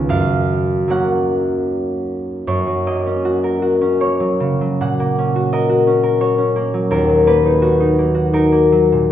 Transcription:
Already playing: C#2 G#3 B3 C#4 C#5
0.09 F#2 F5
0.88 F#3 A#3 C#4 F#5
2.47 F#2 C#5
2.67 F#3
2.87 A#3 D#5
3.06 C#4
3.25 F#4
3.44 A#4
3.62 F#4
3.81 C#4
4.00 A#3 C#5
4.20 F#3
4.40 C#3
4.61 F#3
4.81 A#2 F#5
5.00 A#3
5.18 C#4
5.36 F#4
5.53 A#4 D#5
5.69 F#4
5.87 C#4
6.03 A#4
6.21 F#4 C#5
6.38 C#4
6.56 A#3
6.74 F#3
6.91 D#2 A#4
7.09 F#3
7.27 A#3 B4
7.46 D#4
7.62 F#4
7.80 D#4
7.98 A#3
8.15 F#4
8.33 D#4 A#4
8.52 A#3
8.72 F#3
8.92 A#2

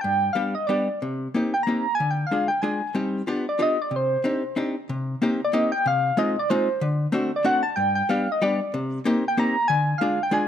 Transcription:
0.01 G2 G5
0.33 G3 B3 D4 G4 F5
0.55 D#5
0.67 G3 B3 D4 G4 D5
1.02 C3
1.34 A#3 C4 D#4 G4
1.54 G5
1.63 A#3 A#5
1.68 C4 D#4 G4
1.95 G#5
2.00 D3
2.11 G5
2.27 F5
2.31 G#3 D4 F4 G#4
2.48 G5
2.62 G#3 D4 F4 G#4 G#5
2.94 G3 C4 D#4 G4
3.27 B3 D4 F4 G4
3.49 D5
3.59 B3 D4 F4 G4 D#5
3.82 D5
3.91 C3
3.96 C5
4.24 C4 D4 D#4 G4
4.56 C4 D4 D#4 G4
4.89 C3
5.22 A#3 C4 D#4 G4
5.45 D5
5.53 A#3 C4 D#4 G4 D#5
5.72 G5
5.86 C3 F5
6.17 G#3 C4 D#4 F4 D#5
6.39 D5
6.50 G#3 C4 D#4 F4 C5
6.81 D3
7.12 A3 C4 D4 F#4
7.36 D5
7.44 A3 C4 D4 F#4 F#5
7.63 A5
7.76 G2 G5
7.95 G5
8.09 G3 B3 D4 G4 F5
8.32 D#5
8.42 G3 B3 D4 G4 D5
8.74 C3
9.05 A#3 C4 D#4 G4
9.28 G5
9.37 A#3 C4 D#4 G4 A#5
9.68 D3 G#5
9.98 G#3 D4 F4 F5
10.03 G#4
10.23 G5
10.31 G#3 D4 F4 G#4 G#5

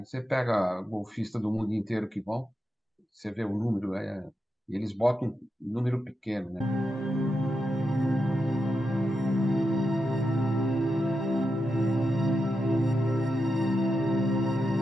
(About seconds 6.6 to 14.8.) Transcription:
Already playing: A#2 C3 D3 G3 C4 E4 A#5

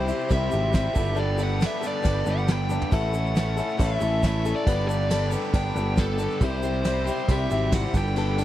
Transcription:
Already playing: C2 G4 C5 E5 C6
0.08 C3 G3 C4 E4 G4, ride, shaker
0.20 shaker
0.29 C2 C3 G3 C4 E4 G4 E5, kick, ride, shaker
0.51 G#1 C4 E4 G4, ride, shaker
0.73 C3 G3 C4 E4 G4 E5, kick, snare, ride, shaker
0.94 G1 G2 D3 G3 B3 D4 G4 A4, kick, crash, shaker
0.98 A4 G5 B5
1.06 shaker
1.15 G2 D3 G3 B3 D4 A4, shaker
1.19 D4 G4 D5
1.38 G3 B3 D4 G4 A4, ride, shaker
1.43 F#5
1.49 shaker
1.60 G3 B3 D4 G4 A4, snare, ride, shaker
1.66 E5
1.81 G3 B3 D4 G4 A4, ride, shaker
1.85 G2 D3 D5
2.03 G1 G3 B3 D4 G4 A4, kick, ride, shaker
2.25 G1 G3 B3 D4 G4 A4, ride, shaker
2.31 F#5
2.38 shaker
2.48 G2 D3 G3 B3 D4 G4 A4, snare, ride, shaker
2.52 G5
2.69 G3 B3 D4 G4 A4, high tom, shaker
2.81 floor tom, shaker
2.91 A1 A2 E3 A3 C#4 E4 A4 E5 F#5 C#6, kick, splash, crash, shaker
3.14 A3 C#4 E4 A4, ride, shaker
3.26 shaker
3.36 E3 A3 C#4 E4 A4, snare, ride, shaker
3.57 A2 E3 A3 C#4 E4 A4, ride, shaker
3.69 shaker
3.77 A1 A2 E3 A3 C#4 E4 A4 E5, kick, ride, shaker
4.01 A1 A3 C#4 E4 A4, ride, shaker
4.22 A2 E3 A3 C#4 E4 A4, kick, snare, ride, shaker
4.27 E5
4.44 A3 C#4 E4 A4, ride, shaker
4.56 D5, shaker
4.66 G1 G2 D3 G3 B3 D4 G4 A4 G5 B5, kick, ride, shaker
4.87 G3 B3 D4 G4 A4 D5, ride, shaker
5.00 shaker
5.08 G3 B3 D4 G4 A4, snare, ride, shaker
5.30 G2 D3 G3 B3 D4 G4 A4, ride, shaker
5.34 D4
5.43 shaker
5.51 G1 G3 B3 D4 G4 A4, kick, ride, shaker
5.56 G5
5.74 G1 G3 B3 D4 G4 A4, ride, shaker
5.97 G2 D3 G3 B3 D4 G4 A4, kick, snare, ride, shaker
6.17 G3 B3 D4 G4 A4, ride, shaker
6.30 shaker
6.40 C2 C3 G3 C4 E4 G4 E5 C6, kick, ride, shaker
6.44 C5
6.62 C4 E4 G4, ride, shaker
6.73 shaker
6.84 G3 C4 E4 G4, snare, ride, shaker
7.05 C3 G3 C4 E4 G4, ride, shaker
7.18 shaker
7.27 C2 C3 G3 C4 E4 G4, kick, ride, shaker
7.32 E5
7.49 G#1 C4 E4 G4, ride, shaker
7.71 C3 G3 C4 E4 G4 F#5, kick, snare, ride, shaker
7.93 G1 G2 D3 G3 B3 D4 G4 A4 G5 B5, kick, ride, shaker
7.98 G5
8.06 shaker
8.15 G2 D3 G3 B3 D4 G4 A4, ride, shaker
8.37 G3 B3 D4 G4 A4, ride, shaker

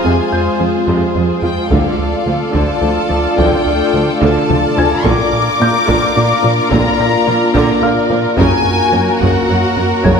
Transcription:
Already playing: G#3 C4 F4 G#4 C5 F5 F6
0.04 F2 C3 F3 G#5
0.32 F2 G6
0.60 F2 F3 C4
0.87 F2 C3 F3
1.15 F2 C3 G#3
1.42 F2 F3 F4 G5
1.70 D2 D3 A3 D4 F4 A4 D5 F5, taiko
1.99 D2
2.26 D2 D3 F3 A3
2.54 D2 D3 A5, taiko
2.82 D2 D3 F3
3.10 D2 F3 D4
3.38 D2 D3 G5, taiko
3.66 D2
3.94 D2 D3 F3 A3
4.21 D2 D3 A5, taiko mid
4.49 D2 D3 F3, taiko mid
4.76 D2 F3 D4 G#5 G#6, taiko low
5.05 A#2 D3 A#3 D4 F4 A#4 D5 F5 D6, taiko
5.33 A#2
5.60 A#2 F3 A#3 F4 G6
5.88 A#2 D3 A#3, taiko
6.16 A#2 D3 D4
6.43 A#2 F3 A#4
6.71 A#2 D3 A#3 A#5, taiko
7.00 A#2 A#6
7.26 A#2 F3 A#3 F4
7.54 A#2 D3 A#3 A#5, taiko
7.82 A#2 D3 D4 F5 F6
8.10 A#2 F3 A#4
8.37 F#2 C#3 F#3 A#3 F#4 A#4 C#5 G#5, taiko
8.65 F#2
8.93 F#2 F#3 A#3 C#4
9.20 F#2 C#3 F#3 F#5, taiko
9.48 F#2 F#3 A#3
9.77 F#2 A#3 F#4
10.03 F#2 C#3 F#3 C#5 G#6, taiko

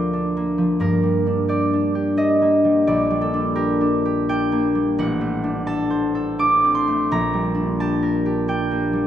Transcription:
Already playing: D2 F3 A#3 D4 F4 A#4 D5 F5
0.13 D4
0.37 A#3
0.58 F3
0.80 G2 A#4
1.03 G3
1.27 D4
1.48 G4 D5
1.73 D4
1.95 G4
2.17 D4 D#5
2.42 A#3
2.64 G3
2.87 A#1 D5
3.11 G3
3.21 A4
3.34 D4
3.55 G4 A#4
3.81 D4
4.05 G4
4.29 D4 G5
4.52 A#3
4.75 G3
4.99 A1 F#5
5.21 A3
5.44 D4
5.67 A4 A5
5.90 C5
6.15 A4
6.39 D4 D6
6.64 C4
6.75 C6
6.88 A3
7.11 A#1 A#5
7.33 G3
7.55 D4
7.80 G4 A5
8.03 A#4
8.26 G4
8.48 D4 G5
8.71 A#3
8.93 G3

